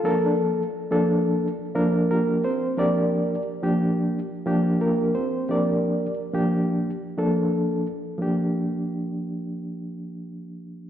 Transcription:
\new Staff \with { instrumentName = "Reed electric piano" } { \time 4/4 \key g \minor \tempo 4 = 88 << { bes'16 d'16 r2 r8 <bes f' g' bes'>8 <c' c''>8 | <g' d''>4 r2 <bes f' g' bes'>8 <c' c''>8 | <bes' d''>4 r2. | r1 | } \\ { <f bes d' a'>8. r8 <f bes d' a'>8. r8 <f bes d' bes'>4 r8 | <f bes d' bes'>8. r8 <f bes d' g'>8. r8 <f bes d' g'>4 r8 | <f bes d' g'>8. r8 <f bes d' g'>8. r8 <f bes d' a'>4 r8 | <f bes d' g'>1 | } >> }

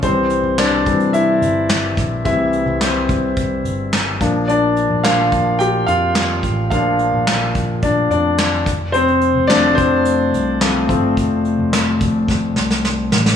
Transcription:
<<
  \new Staff \with { instrumentName = "Grand piano" } { \time 4/4 \key f \major \tempo 4 = 108 c''4 <d' d''>4 <e' e''>2 | <e' e''>4 <c' c''>2 r4 | <d' d''>4 <f' f''>4 <g' g''>8 <f' f''>4. | <f' f''>2 <d' d''>8 <d' d''>4 r8 |
<c' c''>4 <d' d''>8 <c' c''>2~ <c' c''>8~ | <c' c''>2. r4 | }
  \new Staff \with { instrumentName = "Grand piano" } { \time 4/4 \key f \major <e g c'>8 r4 <e g c'>8 r2 | <e g c'>8 r2. <f bes d'>8~ | <f bes d'>4 <f bes d'>8 r2 r8 | <f bes d'>4. r2 r8 |
r4 <f a c'>8 r4. <f a c'>8 <f a c'>8 | r1 | }
  \new Staff \with { instrumentName = "Picked electric bass" } { \clef bass \time 4/4 \key f \major c,8. c,8. c,4 g,,4 bes,,8 | c,8. c,8. c,4 g,,4 bes,,8~ | bes,,8. bes,,8. bes,,4 f,4 a,,8 | bes,,8. bes,,8. bes,,4 f,4 f,,8~ |
f,,8. f,,8. f,,4 c,4 g,,8 | f,,8. f,,8. f,,4 c,4 a,,8 | }
  \new DrumStaff \with { instrumentName = "Drums" } \drummode { \time 4/4 <hh bd>8 hh8 <hc hh sn>8 <hh bd>16 hh16 hh8 hh8 <hc hh sn>8 <hh bd sn>8 | <hh bd>8 hh8 <hc hh sn>8 <hh bd>8 <hh bd>8 hh8 <hc hh sn>8 <hh bd sn>8 | hh8 hh8 <hc hh sn>8 <hh bd>8 hh8 hh8 <hc hh sn>8 <hh bd>8 | <hh bd>8 hh8 <hc hh sn>8 <hh bd>8 <hh bd>8 hh8 <hc hh sn>8 <hh bd sn>8 |
hh16 hh16 hh8 <hc hh sn>8 <hh bd>8 hh8 hh8 <hc hh sn>8 <hh bd>8 | <hh bd>8 hh8 <hc hh sn>8 <hh bd>8 <bd sn>8 sn16 sn16 sn8 sn16 sn16 | }
>>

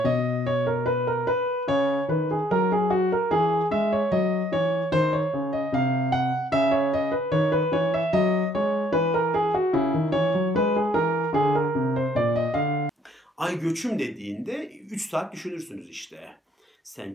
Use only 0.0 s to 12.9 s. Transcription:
<<
  \new Staff \with { instrumentName = "Grand piano" } { \time 4/4 \key cis \dorian \tempo 4 = 74 dis''8 cis''16 ais'16 b'16 ais'16 b'8 cis''8 b'16 gis'16 ais'16 gis'16 fis'16 ais'16 | gis'8 e''16 cis''16 dis''8 cis''8 bis'16 cis''8 dis''16 eis''8 fis''8 | e''16 cis''16 dis''16 b'16 cis''16 b'16 cis''16 e''16 dis''8 cis''8 b'16 ais'16 gis'16 fis'16 | e'8 cis''8 b'16 gis'16 ais'8 gis'16 ais'8 bis'16 d''16 dis''16 eis''8 | }
  \new Staff \with { instrumentName = "Grand piano" } { \clef bass \time 4/4 \key cis \dorian b,2 cis8 dis8 fis4 | e8 gis8 fis8 e8 dis8 cis8 bis,4 | cis4 dis8 e8 fis8 gis8 e4 | cis16 dis16 e16 fis16 gis8 e8 d8 bis,8 ais,8 d8 | }
>>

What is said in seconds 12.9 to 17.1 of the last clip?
ay göçüm dediğinde 3 saat düşünürsünüz işte. Sen